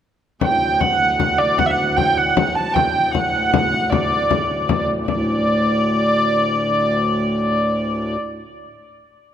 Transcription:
0.41 5.07 D2 medium
0.41 5.07 A2 medium
0.41 0.81 G5 medium
0.41 frame drum medium
0.81 1.19 F#5 medium
0.81 frame drum medium
1.19 1.38 F#5 medium
1.19 frame drum medium
1.38 1.58 D5 medium
1.38 frame drum soft
1.58 1.66 F#5 medium
1.58 frame drum medium
1.66 1.73 E5 medium
1.71 1.97 F#5 medium
1.96 2.17 G5 medium
1.96 frame drum medium
2.17 2.37 F#5 medium
2.37 2.55 F#5 medium
2.37 frame drum medium
2.55 2.74 A5 medium
2.55 frame drum soft
2.74 3.14 G5 medium
2.74 frame drum medium
3.12 3.51 F#5 medium
3.12 frame drum medium
3.51 3.90 F#5 medium
3.51 frame drum medium
3.73 frame drum soft
3.90 4.84 D5 medium
3.90 frame drum medium
4.31 frame drum medium
4.50 frame drum soft
4.69 frame drum medium
4.89 frame drum soft
5.07 8.17 D2 medium
5.07 8.17 A2 medium
5.07 8.12 D5 medium
5.07 frame drum medium

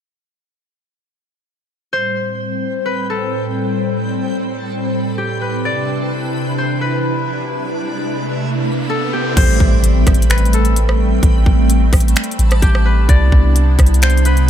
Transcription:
1.93 5.61 A2 medium
1.93 5.61 G3 medium
1.93 5.61 C4 medium
1.93 9.33 C4 medium
1.93 5.61 A4 medium
1.93 5.61 C5 medium
1.93 2.92 C5 loud
1.93 5.61 G5 medium
1.93 9.33 B5 medium
2.86 4.90 B4 medium
3.10 5.29 A4 medium
5.18 7.53 G4 medium
5.41 6.64 B4 medium
5.65 9.33 C3 medium
5.65 9.33 D4 medium
5.65 9.33 E4 medium
5.65 9.33 B4 medium
5.65 9.33 D5 medium
5.65 7.50 D5 medium
5.65 9.33 E5 medium
5.65 riser medium
6.58 6.87 C5 medium
6.81 8.86 B4 medium
8.90 10.53 A4 medium
9.13 11.49 G4 medium
9.37 9.59 A1 loud
9.37 13.05 G3 medium
9.37 13.05 A3 medium
9.37 13.05 C4 medium
9.37 10.36 C5 loud
9.37 11.21 G5 medium
9.37 14.49 B5 medium
9.37 kick loud
9.37 closed hi-hat medium
9.37 crash medium
9.37 impact medium
9.60 10.05 A1 loud
9.60 kick medium
9.84 closed hi-hat medium
10.07 11.19 A1 loud
10.07 kick loud
10.07 cross-stick medium
10.07 closed hi-hat medium
10.14 closed hi-hat medium
10.22 closed hi-hat medium
10.30 12.35 B4 medium
10.30 finger snap loud
10.30 closed hi-hat medium
10.38 closed hi-hat medium
10.45 closed hi-hat soft
10.53 12.73 A4 medium
10.53 closed hi-hat medium
10.65 closed hi-hat soft
10.76 closed hi-hat medium
10.89 cross-stick medium
11.23 11.45 A1 loud
11.23 13.07 A5 medium
11.23 kick loud
11.23 closed hi-hat medium
11.46 11.91 A1 loud
11.46 kick medium
11.70 closed hi-hat medium
11.93 12.15 A1 loud
11.93 kick loud
11.93 cross-stick medium
11.93 closed hi-hat medium
11.93 open hi-hat medium
12.00 closed hi-hat medium
12.08 closed hi-hat medium
12.16 finger snap loud
12.16 closed hi-hat medium
12.24 closed hi-hat medium
12.31 closed hi-hat soft
12.39 12.61 A1 loud
12.39 closed hi-hat medium
12.51 cross-stick loud
12.51 closed hi-hat soft
12.62 13.07 A1 loud
12.62 14.49 G4 medium
12.62 kick loud
12.62 closed hi-hat medium
12.75 cross-stick medium
12.85 14.09 B4 medium
13.09 13.31 C2 loud
13.09 14.49 C3 medium
13.09 14.49 B3 medium
13.09 14.49 D4 medium
13.09 14.49 E4 medium
13.09 14.49 D5 loud
13.09 14.49 E5 medium
13.09 kick loud
13.09 closed hi-hat medium
13.32 13.77 C2 loud
13.32 kick medium
13.56 closed hi-hat medium
13.79 14.49 C2 loud
13.79 kick loud
13.79 cross-stick medium
13.79 closed hi-hat medium
13.86 closed hi-hat medium
13.94 closed hi-hat medium
14.02 14.31 C5 medium
14.02 finger snap loud
14.02 closed hi-hat medium
14.10 closed hi-hat medium
14.17 closed hi-hat soft
14.25 14.49 B4 medium
14.25 closed hi-hat medium
14.37 closed hi-hat soft

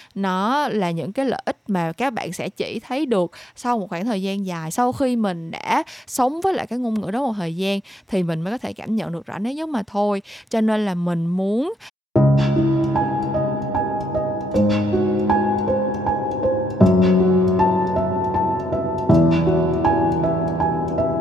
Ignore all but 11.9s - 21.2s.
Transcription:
12.16 14.47 C#2 soft
12.16 12.79 D#5 soft
12.56 13.18 E4 soft
12.95 13.57 G#5 medium
13.34 13.96 D#5 soft
13.75 14.36 G#5 soft
14.15 14.52 D#5 soft
14.54 16.79 G#2 medium
14.54 15.14 C5 soft
14.93 15.53 F#4 soft
15.30 15.90 G#5 medium
15.68 16.28 C5 soft
16.06 16.66 G#5 soft
16.43 16.81 C5 soft
16.80 19.06 F#2 medium
16.80 17.43 E5 soft
17.20 17.81 F#4 soft
17.59 18.19 A5 medium
17.96 18.56 E5 soft
18.34 18.95 A5 soft
18.72 19.08 E5 soft
19.09 21.21 E2 medium
19.09 19.69 E5 medium
19.47 20.06 F#4 medium
19.85 20.44 G#5 medium
20.23 20.83 E5 soft
20.60 21.21 G#5 medium
20.98 21.21 E5 soft

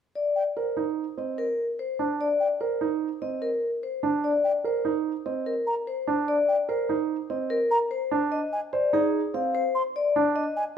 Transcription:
0.15 0.42 D5 medium
0.36 0.43 G5 soft
0.57 0.83 A#4 soft
0.57 0.83 C5 soft
0.77 1.03 D#4 medium
1.18 1.44 C4 soft
1.18 1.44 D#5 soft
1.38 1.65 A#4 medium
1.79 2.06 C5 medium
1.99 2.26 D4 medium
2.21 2.47 D5 medium
2.40 2.48 G5 soft
2.61 2.87 A#4 soft
2.61 2.87 C5 soft
2.81 3.07 D#4 medium
3.22 3.48 C4 soft
3.22 3.48 D#5 medium
3.42 3.69 A#4 medium
3.83 4.10 C5 soft
4.03 4.30 D4 medium
4.24 4.50 D5 medium
4.44 4.52 G5 medium
4.64 4.91 A#4 soft
4.64 4.91 C5 medium
4.85 5.11 D#4 medium
5.26 5.52 C4 soft
5.26 5.52 D#5 medium
5.46 5.73 A#4 medium
5.67 5.74 A#5 medium
5.87 6.14 C5 medium
6.07 6.34 D4 medium
6.28 6.55 D5 medium
6.48 6.56 G5 medium
6.69 6.95 A#4 medium
6.69 6.95 C5 medium
6.89 7.16 D#4 medium
7.30 7.56 C4 medium
7.30 7.56 D#5 medium
7.50 7.77 A#4 medium
7.71 7.79 A#5 medium
7.91 8.18 C5 medium
8.11 8.38 D4 medium
8.32 8.58 D#5 medium
8.53 8.60 G#5 medium
8.73 8.99 C5 medium
8.73 8.99 D5 medium
8.93 9.20 D#4 medium
8.93 9.20 G#4 medium
9.34 9.61 C4 medium
9.34 9.61 F5 medium
9.55 9.81 C5 medium
9.75 9.83 C6 medium
9.96 10.22 D5 medium
10.16 10.42 D4 medium
10.36 10.62 D#5 medium
10.56 10.64 G#5 medium

